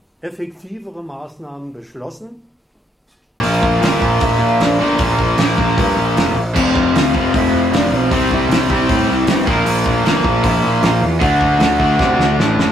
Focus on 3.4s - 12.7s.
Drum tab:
CC |--------|--------|x-------|--------|
HH |o-o-o-o-|o-o-o-o-|--o-o-o-|o-o-o-o-|
SD |--o---o-|--o---o-|--o---o-|--o---o-|
BD |-o-oo---|oo-oo---|oo-oo---|oo-oo--o|

CC |--------|--------|
HH |o-o-o-o-|o-o-----|
SD |--o---o-|--o-oooo|
BD |-o-oo---|oo-oo---|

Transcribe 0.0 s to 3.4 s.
effektivere Maßnahmen beschlossen.